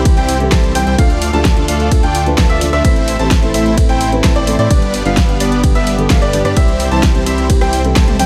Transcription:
Already playing: detuned saw bass C2, string section C3 C4 E4 G4
0.05 felt piano E3 G3 C4 G4, kick, closed hi-hat, ride
0.17 detuned saw bass C2, supersaw synth G3 C4 E4 C5 G5, grand piano G5, closed hi-hat
0.29 open hi-hat
0.40 felt piano E3 G3 C4 A4, closed hi-hat
0.52 detuned saw bass C2, supersaw synth G3 C4 E4 C5 A5, grand piano A5, kick, cross-stick, snare, closed hi-hat, ride
0.64 closed hi-hat
0.75 detuned saw bass C2, felt piano E3 G3 C4 G4, supersaw synth G3 C4 E4 C5 G5, grand piano G5, open hi-hat
0.87 detuned saw bass C2, supersaw synth G3 C4 E4 C5 G5, grand piano G5, closed hi-hat
0.98 detuned saw bass D2, string section D3 D4 F4 A4, felt piano F3 A3 D4 A4, supersaw synth A3 D4 F4 D5 F5, grand piano F5, kick, closed hi-hat, ride
1.10 closed hi-hat
1.22 open hi-hat
1.33 detuned saw bass D2, felt piano F3 A3 D4 G4, supersaw synth A3 D4 F4 D5 A5, grand piano A5, closed hi-hat
1.45 kick, snare, closed hi-hat, ride
1.56 felt piano F3 A3 D4 A4, closed hi-hat
1.68 detuned saw bass D2, supersaw synth A3 D4 F4 D5 F5, grand piano F5, open hi-hat
1.80 closed hi-hat
1.91 felt piano F3 A3 D4 A4, kick, closed hi-hat, ride
2.03 detuned saw bass D2, supersaw synth A3 D4 F4 D5 G5, grand piano G5, closed hi-hat
2.15 open hi-hat
2.26 felt piano F3 A3 D4 B4, closed hi-hat
2.38 detuned saw bass D2, supersaw synth A3 D4 F4 D5 A5, grand piano A5, kick, snare, closed hi-hat, ride
2.50 detuned saw bass D2, supersaw synth A3 D4 F4 D5 E5, grand piano E5, closed hi-hat
2.61 felt piano F3 A3 D4 A4, open hi-hat
2.73 detuned saw bass D2, supersaw synth A3 D4 F4 D5 E5, grand piano E5, cross-stick, closed hi-hat
2.84 detuned saw bass A1, felt piano E3 A3 C4 A4, supersaw synth A3 C4 E4 C5 E5, string section A3 C4 E4, grand piano E5, kick, closed hi-hat, ride
2.96 closed hi-hat
3.08 open hi-hat
3.19 detuned saw bass A1, felt piano E3 A3 C4 G4, supersaw synth A3 C4 E4 C5 A5, grand piano A5, closed hi-hat
3.31 kick, snare, closed hi-hat, ride
3.42 felt piano E3 A3 C4 A4, closed hi-hat
3.54 detuned saw bass A1, supersaw synth A3 C4 E4 C5 E5, grand piano E5, open hi-hat
3.66 closed hi-hat
3.77 felt piano E3 A3 C4 A4, kick, closed hi-hat, ride
3.89 detuned saw bass A1, supersaw synth A3 C4 E4 C5 G5, grand piano G5, closed hi-hat
4.01 open hi-hat
4.12 felt piano E3 A3 C4 B4, closed hi-hat
4.24 detuned saw bass A1, supersaw synth A3 C4 E4 C5 A5, grand piano A5, kick, cross-stick, snare, closed hi-hat, ride
4.36 detuned saw bass A1, supersaw synth A3 C4 E4 C5 D5, grand piano D5, closed hi-hat
4.47 felt piano E3 A3 C4 A4, open hi-hat
4.59 detuned saw bass A2, supersaw synth A3 C4 E4 C5 D5, grand piano D5, closed hi-hat
4.70 detuned saw bass G1, felt piano D3 G3 B3 G4, supersaw synth G3 B3 D4 B4 D5, string section B3 D4 G4, grand piano D5, kick, closed hi-hat, ride
4.82 closed hi-hat
4.94 open hi-hat
5.05 detuned saw bass G1, felt piano D3 G3 B3 F4, supersaw synth G3 B3 D4 B4 F5, grand piano F5, closed hi-hat
5.17 kick, snare, closed hi-hat, ride
5.28 felt piano D3 G3 B3 G4, closed hi-hat
5.40 detuned saw bass G1, supersaw synth G3 B3 D4 B4 D5, grand piano D5, open hi-hat
5.52 closed hi-hat
5.63 felt piano D3 G3 B3 G4, kick, closed hi-hat, ride
5.75 detuned saw bass G1, supersaw synth G3 B3 D4 B4 E5, grand piano E5, closed hi-hat
5.87 open hi-hat
5.98 felt piano D3 G3 B3 A4, closed hi-hat
6.10 detuned saw bass G1, supersaw synth G3 B3 D4 B4 F5, grand piano F5, kick, snare, closed hi-hat, ride
6.22 detuned saw bass G1, supersaw synth G3 B3 D4 B4 D5, grand piano D5, closed hi-hat
6.33 felt piano D3 G3 B3 G4, open hi-hat
6.45 detuned saw bass G2, supersaw synth G3 B3 D4 B4 D5, grand piano D5, cross-stick, closed hi-hat
6.56 detuned saw bass C2, string section C3 C4 E4, felt piano E3 G3 C4 G4, supersaw synth G3 C4 E4 C5 E5, grand piano E5, kick, closed hi-hat, ride
6.68 closed hi-hat
6.80 open hi-hat
6.91 detuned saw bass C2, felt piano E3 G3 C4 E4, supersaw synth G3 C4 E4 C5 A5, grand piano A5, closed hi-hat
7.03 kick, snare, closed hi-hat, ride
7.14 felt piano E3 G3 C4 G4, closed hi-hat
7.26 detuned saw bass C2, supersaw synth G3 C4 E4 C5 E5, grand piano E5, open hi-hat
7.38 closed hi-hat
7.49 felt piano E3 G3 C4 G4, kick, closed hi-hat, ride
7.61 detuned saw bass C2, supersaw synth G3 C4 E4 C5 G5, grand piano G5, cross-stick, closed hi-hat
7.73 open hi-hat
7.84 felt piano E3 G3 C4 A4, closed hi-hat
7.96 detuned saw bass C2, supersaw synth G3 C4 E4 C5 A5, grand piano A5, kick, cross-stick, snare, closed hi-hat, high tom, ride
8.08 closed hi-hat, high tom
8.19 detuned saw bass C2, felt piano E3 G3 C4 G4, supersaw synth G3 C4 E4 C5 G5, grand piano G5, open hi-hat, mid tom

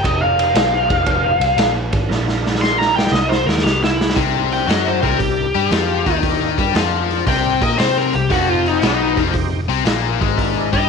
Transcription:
0.03 picked electric bass F1, tonewheel organ D#4 G4 A4, lead electric guitar D#5, kick, ride
0.22 lead electric guitar F5
0.39 tonewheel organ D#4 G4 C5, ride
0.55 picked electric bass B1, snare, ride
0.90 picked electric bass F1, kick, ride
1.06 picked electric bass F1, kick, ride
1.40 picked electric bass C2, ride
1.57 picked electric bass A#1, snare, ride
1.93 picked electric bass G#1, kick, ride
2.08 picked electric bass A#1, tonewheel organ D4 E4 A#4, snare
2.29 snare
2.41 tonewheel organ D4 E4 A#4
2.46 snare
2.55 snare
2.61 lead electric guitar C6, snare
2.78 lead electric guitar A#5, snare
2.96 lead electric guitar G5, snare
3.07 snare
3.12 picked electric bass C2, lead electric guitar D#5, snare
3.29 lead electric guitar C5, snare
3.46 picked electric bass D#2, lead electric guitar A#4, snare
3.58 snare
3.63 picked electric bass C2, lead electric guitar G4, snare
3.83 lead electric guitar E4, snare
4.01 snare
4.10 snare
4.16 picked electric bass C2, overdriven electric guitar C3 C4, tonewheel organ D4 E4 A#4, kick, open hi-hat
4.51 tonewheel organ D4 E4 A#4, lead electric guitar G5, open hi-hat
4.68 picked electric bass F#2, overdriven electric guitar F#3 F#4, lead electric guitar D#5, snare, open hi-hat
4.88 lead electric guitar C5
5.02 picked electric bass C2, overdriven electric guitar C3 C4, lead electric guitar A#4, kick, open hi-hat
5.18 picked electric bass C2, overdriven electric guitar C3, lead electric guitar G4, kick, open hi-hat
5.55 picked electric bass G2, overdriven electric guitar G3 G4, open hi-hat
5.70 picked electric bass F2, overdriven electric guitar F3 F4, snare, open hi-hat
6.06 picked electric bass D#2, overdriven electric guitar D#3 D#4, kick, open hi-hat
6.23 tonewheel organ D4 E4 G4, kick, open hi-hat
6.57 picked electric bass G2, overdriven electric guitar G3 G4, tonewheel organ D4 A#4, kick, open hi-hat
6.74 picked electric bass F2, overdriven electric guitar F3 F4, snare, open hi-hat
7.11 open hi-hat
7.26 picked electric bass C2, overdriven electric guitar C3 C4, lead electric guitar G5, kick, open hi-hat
7.61 picked electric bass A#2, overdriven electric guitar A#3 A#4, lead electric guitar D#5, kick, open hi-hat
7.78 picked electric bass C3, overdriven electric guitar C4 C5, lead electric guitar C5, snare, open hi-hat
7.98 lead electric guitar A#4
8.13 picked electric bass C2, overdriven electric guitar C3, lead electric guitar G4, open hi-hat
8.30 picked electric bass F1, overdriven electric guitar F2 F3, tonewheel organ D#4 G4 A4, lead electric guitar F#4, kick, open hi-hat
8.49 lead electric guitar F4
8.64 tonewheel organ D#4 G4 C5, lead electric guitar D#4, open hi-hat
8.82 picked electric bass B1, overdriven electric guitar B2 B3, snare, open hi-hat
8.86 lead electric guitar D#4
9.17 picked electric bass F1, overdriven electric guitar F2 F3, kick, open hi-hat
9.33 picked electric bass F1, overdriven electric guitar F2, kick, open hi-hat
9.68 picked electric bass C2, overdriven electric guitar C3 C4, open hi-hat
9.85 picked electric bass A#1, overdriven electric guitar A#2 A#3, snare, open hi-hat
10.21 picked electric bass G#1, overdriven electric guitar G#2 G#3, kick, open hi-hat
10.36 tonewheel organ D4 E4 A#4, kick, open hi-hat
10.73 picked electric bass G2, overdriven electric guitar G3 G4, tonewheel organ D4 A#4, lead electric guitar D#5, kick, open hi-hat

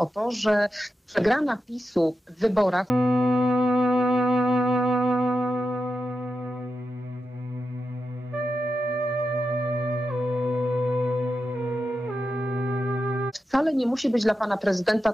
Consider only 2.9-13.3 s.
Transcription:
Already playing: string section B2, duduk B3
7.31 string section B2
8.33 duduk D5
10.12 duduk B4
11.44 duduk B4
11.55 duduk A#4
12.01 duduk A#4
12.10 duduk G4

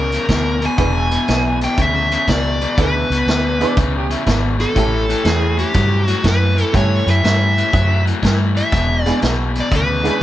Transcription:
Already playing: fingered electric bass C#2, honky-tonk piano B3 D4 E4 G#4 D5, lead electric guitar A#4
0.12 overdriven electric guitar E2 C#3, closed hi-hat
0.29 fingered electric bass D2, overdriven electric guitar E2 B2, kick, snare, closed hi-hat
0.61 overdriven electric guitar E2 B2, closed hi-hat
0.66 lead electric guitar G#5
0.77 fingered electric bass E1, overdriven electric guitar E2 B2, honky-tonk piano B3 D4 E4 G#4 B4, kick, closed hi-hat
1.11 overdriven electric guitar E2 B2, closed hi-hat
1.28 fingered electric bass B1, overdriven electric guitar E2 B2, snare, closed hi-hat
1.61 overdriven electric guitar E2 B2, lead electric guitar G5, snare, closed hi-hat
1.77 fingered electric bass D2, overdriven electric guitar E2 C#3, kick, closed hi-hat
1.82 lead electric guitar E5
2.11 overdriven electric guitar E2 C#3, lead electric guitar E5, closed hi-hat
2.27 fingered electric bass C#2, overdriven electric guitar E2 B2, lead electric guitar D5, kick, snare, closed hi-hat
2.61 overdriven electric guitar E2 B2, closed hi-hat
2.77 fingered electric bass D2, overdriven electric guitar E2 B2, honky-tonk piano B3 D4 E4 G#4 B4, kick, closed hi-hat
2.82 lead electric guitar B4
3.10 fingered electric bass C#2, overdriven electric guitar E2 B2, closed hi-hat
3.26 fingered electric bass D2, overdriven electric guitar E2 B2, snare, closed hi-hat
3.59 overdriven electric guitar E2 B2, honky-tonk piano B3 D4 E4 G#4 B4, harmonica D5, closed hi-hat
3.76 fingered electric bass C#2, overdriven electric guitar E2 C#3, harmonica B4, kick, closed hi-hat
3.97 harmonica G4
4.10 overdriven electric guitar E2 C#3, harmonica E4, closed hi-hat
4.26 fingered electric bass G#1, overdriven electric guitar E2 B2, kick, snare, closed hi-hat
4.58 overdriven electric guitar E2 B2, lead electric guitar A4, closed hi-hat
4.75 fingered electric bass A1, overdriven electric guitar A2 E3, honky-tonk piano A3 C#4 E4 G4 A4, kick, closed hi-hat
5.09 overdriven electric guitar A2 E3, closed hi-hat
5.24 fingered electric bass E2, overdriven electric guitar A2 E3, snare, closed hi-hat
5.29 lead electric guitar G#4
5.56 overdriven electric guitar A2 E3, lead electric guitar G4, closed hi-hat
5.73 fingered electric bass G2, overdriven electric guitar A2 F#3, kick, closed hi-hat
6.06 overdriven electric guitar A2 F#3, lead electric guitar F#4, closed hi-hat
6.23 fingered electric bass F#2, overdriven electric guitar A2 E3, kick, snare, closed hi-hat
6.28 lead electric guitar B4
6.56 overdriven electric guitar A2 E3, closed hi-hat
6.73 fingered electric bass G2, overdriven electric guitar A2 E3, honky-tonk piano A3 C#4 E4 G4 A4, kick, closed hi-hat
6.77 lead electric guitar C#5
7.06 fingered electric bass F#2, overdriven electric guitar A2 E3, closed hi-hat
7.10 lead electric guitar E5
7.23 fingered electric bass G2, overdriven electric guitar A2 E3, snare, closed hi-hat
7.57 overdriven electric guitar A2 E3, closed hi-hat
7.72 fingered electric bass F#2, overdriven electric guitar A2 F#3, kick, closed hi-hat
8.04 overdriven electric guitar A2 F#3, closed hi-hat
8.22 fingered electric bass G2, overdriven electric guitar A2 E3, kick, snare, closed hi-hat
8.55 overdriven electric guitar A2 E3, lead electric guitar E5, closed hi-hat
8.71 fingered electric bass E1, overdriven electric guitar E2 B2, kick, closed hi-hat
9.02 overdriven electric guitar E2 B2, honky-tonk piano G#3 B3, lead electric guitar D5, closed hi-hat
9.07 honky-tonk piano D4 E4 G#4
9.21 fingered electric bass B1, overdriven electric guitar E2 B2, snare, closed hi-hat
9.54 overdriven electric guitar E2 B2, closed hi-hat
9.60 lead electric guitar D5
9.71 fingered electric bass D2, overdriven electric guitar E2 C#3, kick, closed hi-hat
9.76 lead electric guitar B4
10.03 overdriven electric guitar E2 C#3, honky-tonk piano G#3 B3 D4 E4 G#4, closed hi-hat

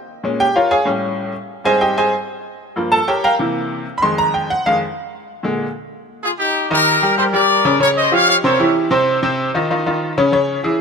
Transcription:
0.24 upright piano A#2 G#3 C#4
0.40 upright piano G4 G5
0.56 upright piano F4 A#4 C#5 F5
0.71 upright piano G#4 C#5 F5 G#5
0.85 upright piano A2 G3 C#4
1.64 upright piano G#2 G3 C4 G#4 C5 D#5 G#5
1.81 upright piano G4 C5 D#5 G5
1.98 upright piano G#4 C5 D#5 G#5
2.76 upright piano G2 F3 A#3
2.92 upright piano A4 A5
3.08 upright piano G4 A#4 C#5 G5
3.24 upright piano A#4 F5 G5 A#5
3.39 upright piano C3 E3 A#3
3.98 upright piano F2 B5
4.02 upright piano D#3 G#3 C6
4.18 upright piano A#5
4.34 upright piano G5
4.50 upright piano F#5
4.66 upright piano F2 D#3 G#3 F5
5.43 upright piano A#2 D3 G#3
6.24 trumpet section F4 G#4
6.38 trumpet section D#4 G4
6.70 upright piano D#3 D#4 D#5, trumpet section G4 A#4
7.02 upright piano G3 G4 A#4
7.18 upright piano G3 G4 A#4, trumpet section G4 C5
7.33 upright piano G3 G4 A#4, trumpet section A#4 D5
7.65 upright piano C#3 C#4 C#5
7.80 upright piano C#3 C#4 C#5, trumpet section A#4 C#5
7.97 trumpet section C5 D#5
8.12 upright piano F3 F4 G4, trumpet section C#5 F5
8.29 trumpet section C#5 F5
8.44 upright piano C3 C4 C5, trumpet section A#4 C#5
8.60 upright piano E3 E4 G4
8.91 upright piano C3 C4 C5
9.23 upright piano C3 C4 C5
9.55 upright piano D#3 D#4 F4
9.70 upright piano D#3 D#4 F4
9.86 upright piano D#3 D#4 F4
10.18 upright piano C#3 C#4 C#5
10.32 upright piano C#3 C#4 C#5
10.64 upright piano E3 E4 G#4

